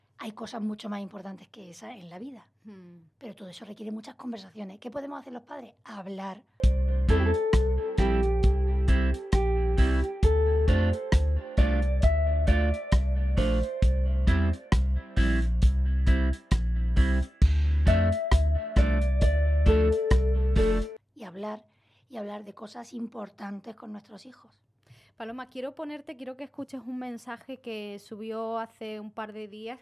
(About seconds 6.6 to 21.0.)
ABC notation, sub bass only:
X:1
M:4/4
L:1/16
Q:"Swing 16ths" 1/4=67
K:Dm
V:1 name="Sub bass" clef=bass
C,,2 E,, z C,, z B,,,2 C,,2 C,, z B,,,2 C,, z | D,,2 F,, z D,, z C,,2 D,,2 D,, z C,,2 B,,, z | C,,2 E,, z C,, z B,,,2 C,,2 C,, z B,,,2 C,, z | D,,2 F,, z D,, z C,,2 D,,2 D,, z C,,2 F,,, z |]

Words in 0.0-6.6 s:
hay cosas mucho más importantes que esa en la vida. Hmm. Pero todo eso requiere muchas conversaciones. ¿Qué podemos hacer los padres? Hablar